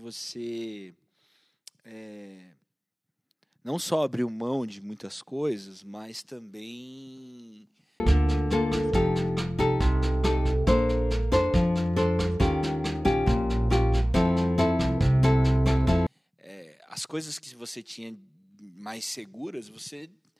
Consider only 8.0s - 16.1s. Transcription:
Already playing: A#3 F4 A4
8.06 D2 D3, kick, snare
8.28 snare
8.50 A#3 F4 A4, snare
8.71 kick, cross-stick, snare
8.93 F1 F3 D#4 G4 A4, kick, snare
9.15 snare
9.37 cross-stick, snare
9.59 C2 D#4 G4 A4, kick, snare
9.80 C2 C3, kick, snare
10.02 snare
10.24 D#4 G4 A4, cross-stick, snare
10.45 kick, snare
10.67 A#1 A#3 D4 A4 C5, kick, cross-stick, snare
10.89 snare
11.10 snare
11.32 F2 D4 A4 C5, kick, cross-stick, snare
11.54 F2 F3, kick, snare
11.75 snare
11.96 D4 A4 C5, snare
12.19 kick, cross-stick, snare
12.40 D#2 D#3 C#4 F4 G4, kick, snare
12.63 snare
12.84 cross-stick, snare
13.05 A#1 C#4 F4 G4, kick, snare
13.26 A#1 A#2, kick, snare
13.50 snare
13.70 C#4 F4 G4, cross-stick, snare
13.92 kick, snare
14.14 F2 F3 C4 E4 A4, kick, cross-stick, snare
14.36 snare
14.58 C4 E4 A4, snare
14.79 C2, kick, cross-stick, snare
15.00 C2 C3, kick, snare
15.23 C4 E4 A4, snare
15.44 snare
15.66 C4 E4 A4, kick, cross-stick, snare
15.87 F2 F3 C4 E4 A4, kick, snare

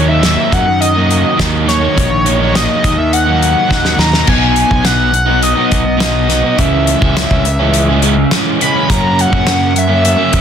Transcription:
Already playing: D#2 D#3 F#3
0.08 F#3 A#3 D#4 E5
0.23 D#3 F#3 A#3 D#4, snare, closed hi-hat
0.51 F#2 D#3 F#3 A#3 D#4 F#5, kick, closed hi-hat
0.67 F#5, muted overdriven electric guitar stroke
0.81 D#5, closed hi-hat
0.94 F#3 A#3 D#4
1.10 closed hi-hat
1.37 D#2 D#3 F#3 A#3 D#4, kick, snare, closed hi-hat
1.66 D#3 F#3 A#3 D#4 C#5, snare, closed hi-hat
1.80 F#3 A#3 D#4
1.96 A#1 D#3 F#3 A#3 D#4, kick, closed hi-hat
2.11 muted overdriven electric guitar stroke
2.25 D#3 F#3 A#3 D#4, closed hi-hat
2.39 F#3 A#3 D#4 C#5
2.53 D#3 F#3 A#3 D#4 D#5, snare, closed hi-hat
2.83 D#2 D#3 F#3 A#3 D#4, kick, closed hi-hat
2.97 E5, muted overdriven electric guitar stroke
3.13 F#5, closed hi-hat
3.26 F#3 A#3 D#4
3.42 closed hi-hat
3.68 D#2 D#3 F#3 A#3 D#4, kick, snare
3.85 snare
3.97 D#2 D#3 F#3 A#3 D#4 A#5, snare
4.12 F#3 A#3 D#4, snare
4.26 B1 B2 F#3 B3 D#4 G#5, kick, crash
4.56 closed hi-hat
4.68 B1 F#3 B3 D#4, kick
4.81 B2 F#3 B3 D#4 F#5, snare, closed hi-hat
5.12 muted overdriven electric guitar stroke, closed hi-hat
5.26 F#3 B3 D#4
5.43 D#5, closed hi-hat
5.55 F#3 B3 D#4
5.71 B1 B2 F#3 B3 D#4, kick, closed hi-hat
5.84 muted overdriven electric guitar stroke
5.98 B2 F#3 B3 D#4 D#5, snare, closed hi-hat
6.27 B2 F#3 B3 D#4, snare, closed hi-hat
6.42 F#3 B3 D#4
6.57 C#2 C#3 E3 G#3 C#4 E5, kick, closed hi-hat
6.87 closed hi-hat
7.01 C#2 E3 G#3 C#4, kick
7.15 C#3 E3 G#3 C#4, snare, closed hi-hat
7.31 C#2, kick
7.45 muted overdriven electric guitar stroke, closed hi-hat
7.59 E3 G#3 C#4
7.74 closed hi-hat
7.89 E3 G#3 C#4
8.02 C#3 E3 G#3 C#4, closed hi-hat
8.17 muted overdriven electric guitar stroke
8.31 C#3 E3 G#3 C#4, snare, closed hi-hat
8.59 C#3 E3 G#3 C#4 B5, closed hi-hat
8.75 E3 G#3 C#4
8.88 F#2 C#3 F#3 A#3 A#5, kick, closed hi-hat
8.92 C#4
9.19 F#5, closed hi-hat
9.32 F#2 F#3 A#3 C#4, kick
9.45 F#2 C#3 F#3 A#3 C#4, snare, closed hi-hat
9.74 muted overdriven electric guitar stroke, closed hi-hat
9.78 E5
9.88 F#3 A#3 C#4
10.05 closed hi-hat
10.17 F#3 A#3 C#4
10.32 F#2 C#3 F#3 A#3 C#4, kick, closed hi-hat

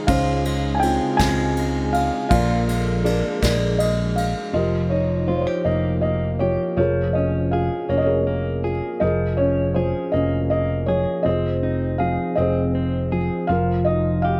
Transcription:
Already playing: C4 D#4 F4 G#4
0.07 C#2 C#3 G#3 F4 C5 F5, kick, ride
0.45 G#3, ride
0.75 G#5
0.80 C4 C#4 F4 G5, ride
1.17 C#2 G#3 C4 C#4 F4 G#5, kick, snare, ride
1.57 ride
1.93 F5, ride
2.29 A#1 D3 F3 A#3 F4 D5 F5, kick, ride
2.67 G#3, ride
3.04 D4 G#4 A#4 D5, ride
3.41 A#1 G#3 G#4 A#4 D5, kick, snare, ride
3.78 D#5, ride
4.16 F5, ride
4.53 F1 F3 G4 A#4 D#5
4.89 D#4 C#5
5.28 F3 F4 C5
5.35 C#5
5.42 C5
5.47 G4
5.64 F1 A#3 D#4 D#5
6.01 A#3 D#5
6.39 F3 G4 C#5
6.77 F1 F3 G#4 A#4 C#5
7.13 C#4 D#5
7.51 F4 G#4 F5
7.89 F1 A#3 C#4 C#5
7.98 D#5
8.02 C#5
8.06 G#4 A#4
8.27 A#3
8.63 F4 G#4
9.00 F1 F3 G#4 A#4 D#5
9.37 C#4 C#5
9.74 F3 G#4 C5
10.12 F1 A#3 C#4 D#5
10.50 A#3 D#5
10.86 F3 G#4 C#5
11.23 F1 F3 C4 D#5
11.28 G#4 C5
11.62 C4 D#4
11.98 F3 G#4 F5
12.35 F1 C4 D#5
12.40 G#4 C5
12.75 C4
13.12 F3 G#4
13.47 F1 F3 F5
13.52 A#4
13.85 D#4 D#5
14.22 G4 F5

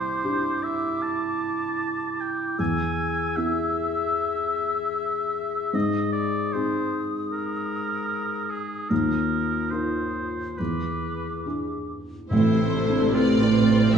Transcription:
Already playing: C2 E4 C5 D6
0.24 D4 E4 G4
0.63 E5
1.03 A5
2.21 G5
2.58 E2 G#4 G#5 E6
3.36 B3 E4 G#4 E5
5.73 G#2 D#5 D#6
6.12 D5
6.53 C4 D#4 G#4 C5
7.32 A#4
8.50 G#4
8.89 D#2 F4 A#4
9.71 D#4 F4 A#4 C5
10.58 E2 G#4 B4 D6
11.46 D4 E4 G#4
12.30 A1 A2 C3 A3 C4 E4 A4 C5
12.59 C4 E4 A4
12.71 D4
12.88 C4 E4 A4
13.12 C4 E4 F4 A4 B4 D5
13.41 C4 E4 A4
13.54 C4
13.68 C4 E4 A4
13.92 E2 D3 A4 C5 E5

